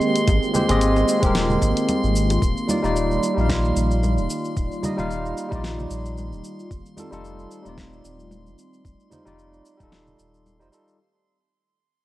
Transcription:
Already playing: D#3 G#3 A#3 C4 G4 D#5 C6
0.01 shaker
0.16 closed hi-hat, shaker
0.28 G#1 F4, kick, closed hi-hat, high bongo, shaker
0.43 shaker
0.53 G#3 C4 G4 C5, high bongo, high conga, low conga, shaker
0.68 G#1 G#3 C4 G4 D#5, closed hi-hat, low conga, shaker
0.81 closed hi-hat, shaker
0.96 high bongo, shaker
1.09 shaker
1.21 D#1 G#3 C4 G4, kick, closed hi-hat, high bongo, high conga, shaker
1.27 A#4
1.35 snare, closed hi-hat, shaker
1.50 low conga, shaker
1.62 G#1, kick, high bongo, shaker
1.77 closed hi-hat, shaker
1.89 closed hi-hat, high bongo, high conga, shaker
2.04 G#1, shaker
2.16 shaker
2.30 closed hi-hat, high bongo, shaker
2.42 D#1 G3 D5, kick, shaker
2.57 shaker
2.68 G3 D#4 F4 D5, high conga, shaker
2.83 D#1 G3 D#4 F4 D5, shaker
2.96 shaker
3.11 shaker
3.23 shaker
3.35 A#1 G3 D#4, shaker
3.39 F4 F5, high conga
3.49 kick, snare, shaker
3.64 shaker
3.76 A#1, shaker
3.91 shaker
4.03 high conga, shaker
4.18 D#1, shaker
4.30 shaker
4.44 shaker
4.56 D#1, kick, shaker
4.71 shaker
4.82 G3 D#4 F4 D#5, high conga, low conga, shaker
4.96 D#1 G3 D#4 F4 F5, low conga, shaker
5.10 shaker
5.25 shaker
5.37 shaker
5.49 A#1 G3 D#4 F4, kick, high conga, shaker
5.55 D5
5.64 snare, shaker
5.79 low conga, shaker
5.90 A#1, shaker
6.05 shaker
6.17 high conga, shaker
6.32 D#1, shaker
6.44 shaker
6.59 shaker
6.71 F1 A3 C4, kick, shaker
6.86 shaker
6.96 G3 D#4 F4 A4, high conga, shaker
7.11 F1 G3 D#4 F4 A4, shaker
7.25 shaker
7.39 shaker
7.51 shaker
7.63 D#1 G3 D#4 F4, high conga, shaker
7.69 D5
7.78 kick, snare, shaker
7.93 shaker
8.05 D#1, shaker
8.20 shaker
8.31 high conga, shaker
8.46 F1, shaker
8.59 shaker
8.74 shaker
8.85 F1 D#4, kick, shaker
9.00 shaker
9.10 G3 D#4 F4 C5, high conga, low conga, shaker
9.25 F1 G3 D#4 F4 D5, low conga, shaker
9.39 shaker
9.54 shaker
9.65 shaker
9.77 D#1 G3 D#4, kick, high conga, shaker
9.81 F4 A4
9.92 snare, shaker
10.07 low conga, shaker
10.19 D#1, shaker
10.34 shaker
10.46 high conga, shaker
10.59 F1 G3 D#4 F4 C5, shaker
10.71 G3 D#4 F4 A4, shaker
10.88 shaker

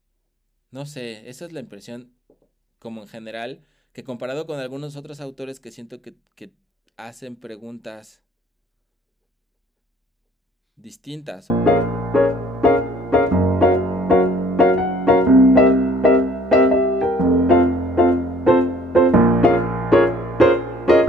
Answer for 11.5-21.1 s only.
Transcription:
Already playing: A#1 A#2 C5 G#5
11.66 C#4 G#4 A#4 F5
12.14 C#4 G#4 A#4 C#5
12.63 C#4 G#4 A#4 F5
13.12 C#4 G#4 A#4 F5
13.31 F#1 F#2
13.61 C#4 F#4 A#4 F5
14.10 C#4 F#4 A#4 F5
14.59 C#4 F#4 A#4 F5
14.78 F#5
15.07 C#4 F#4 A#4 F5 A#5
15.26 C2 C3
15.55 C4 G4 A#4 E5
16.04 C4 G4 A#4 E5
16.51 C4 G4 A#4 E5
16.71 G4 E5
17.01 A#4 G5
17.19 F1 F2
17.49 C4 F4 A4 F5
17.97 C4 F4 A4 F5
18.46 C4 F4 A4 C5
18.95 C4 F4 A4 C5
19.14 A#1 A#2
19.43 C#4 F4 G#4 A#4 F5
19.92 C#4 F4 G#4 A#4 C#5
20.40 C#4 F4 G#4 A#4 C5
20.88 C#4 F4 G#4 A#4 D#5

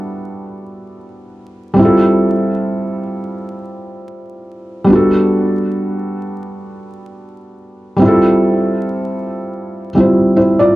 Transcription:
Already playing: G3 B3 D4 E4 F#4 A4 C5
1.74 G3 C4
1.79 E4 F4
1.85 A4
4.84 G3 B3
4.90 D4 F#4
4.95 A4
7.97 G3 C4
8.02 E4 F4
8.08 A4
9.95 G3 C4 E4
9.99 F4 C5
10.36 E4 C5
10.59 F4 D5

